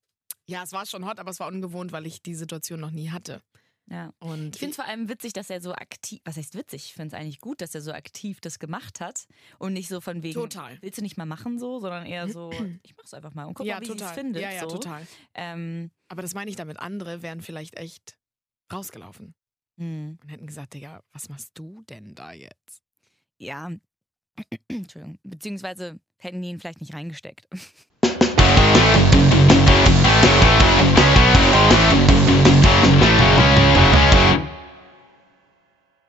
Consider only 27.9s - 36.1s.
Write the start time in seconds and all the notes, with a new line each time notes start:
28.03 snare
28.21 snare
28.39 F#1 F#2 C#3 F#3, kick, crash
28.57 G#1 G#2 D#3 G#3, kick, crash
28.75 A1 A2 E3 A3, snare, crash
28.94 F#1 F#2 C#3, crash
29.12 F#1 F#2 C#3, kick, crash
29.31 F#1 F#2 C#3, crash
29.49 F#1 F#2 C#3, snare, crash
29.67 F#1 F#2 C#3 F#3, kick, crash
29.85 F#1 F#2 C#3, kick, crash
30.04 A1 A2 E3 A3, crash
30.22 F#1 F#2 C#3 F#3, snare, crash
30.40 A1 A2 E3 A3, kick, crash
30.58 F#1 F#2 C#3 F#3, kick, crash
30.78 F#1 F#2 C#3, crash
30.96 C#2 C#3 G#3 C#4, snare, crash
31.15 B1 B2 F#3 B3, kick, crash
31.34 F#1 F#2 C#3 F#3, kick, crash
31.52 G#1 G#2 D#3 G#3, crash
31.70 A1 A2 E3 A3, snare, crash
31.90 F#1 F#2 C#3, crash
32.09 F#1 F#2 C#3, kick, crash
32.27 F#1 F#2 C#3, crash
32.45 F#1 F#2 C#3, snare, crash
32.63 F#1 F#2 C#3 F#3, kick, crash
32.82 F#1 F#2 C#3, snare
33.01 A1 A2 E3 A3, snare
33.19 F#1 F#2 C#3 F#3, high tom
33.37 C#2 C#3 G#3 C#4, high tom
33.57 mid tom
33.75 F#1 F#2 C#3 F#3, mid tom
33.93 C#2 C#3 G#3 C#4, floor tom
34.12 F#1 F#2 C#3 F#3, kick, crash